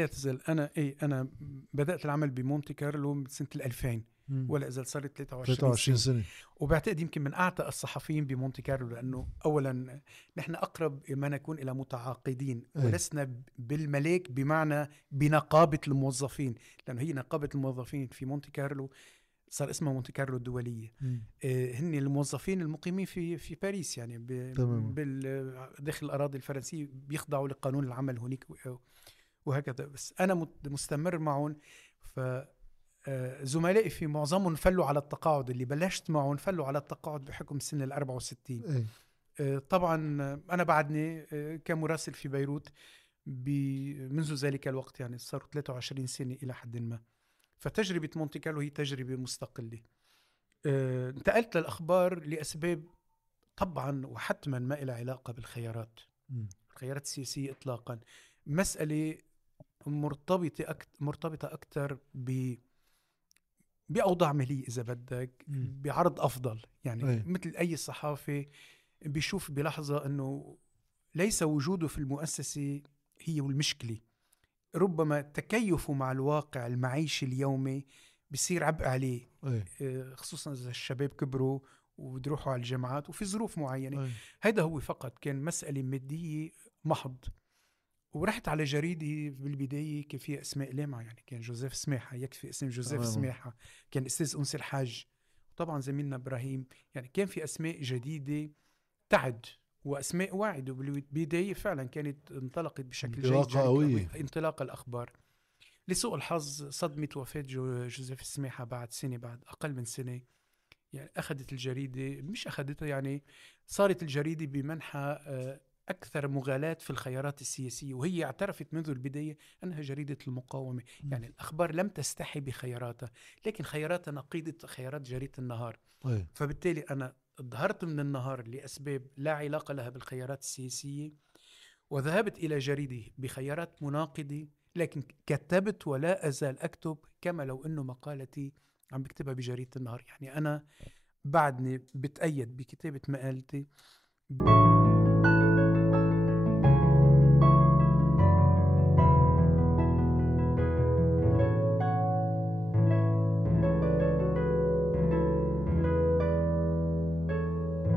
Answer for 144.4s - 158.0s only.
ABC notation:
X:1
M:3/4
L:1/16
Q:1/4=81
K:A
V:1 name="Harp"
[ec'e']4 [af']4 [ae']4 | [cg]4 [ec']4 [db]4 | [eb]4 [ea]4 [GB]4 | [Ac]2 [cf]6 [ce]4 |
[Ac] [Bd] [Ac] [FA] [GB]4 [EA]4 | [GB]2 [Bd]6 [Ac]4 |]
V:2 name="Harp"
[A,,,A,,E] E, A, C E A c A c A C A, | [C,,C,] E, G, C E G E C F,, C, E, A, | [E,,,E,,] B,, E, B, E B, B E E,, B,, E, B, | [A,,E,CE]8 [A,,E,CE]4 |
[C,,E,A,E]8 [C,,E,A,]4 | [E,,E,G,E]12 |]